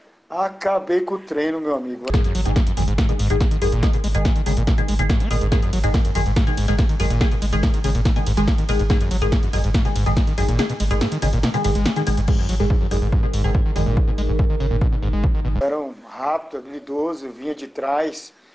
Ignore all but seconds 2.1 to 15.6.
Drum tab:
CC |----------------|----------------|----------------|----------------|
RD |----------------|----------------|x-x-x-x-x-x-x-x-|x-x-x-x-x-x-x-x-|
HH |xxoxxxoxxxoxxxox|xxoxxxoxxxoxxxox|xxoxxxoxxxoxxxox|xxoxxxoxxxoxxxox|
SD |o---o---o---o---|o---o---o---o---|o---o---o---o---|o---o---o---o---|
BD |o---o---o---o---|o---o---o---o---|o---o---o---o---|o---o---o---o---|

CC |----------------|----------------|x---------------|----------------|
RD |x-x-x-x-x-x-x-x-|x-x-x-x-x-x-x-x-|----------------|----------------|
HH |xxoxxxoxxxoxxxox|xxoxxxoxxxoxxxox|--o---o---o---o-|--o---o---o---o-|
SD |o---o---o---o---|o---o---o---o---|----------------|----------------|
BD |o---o---o---o---|----------------|o---o---o---o---|o---o---o---o---|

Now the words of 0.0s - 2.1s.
Acabei com o treino, meu amigo.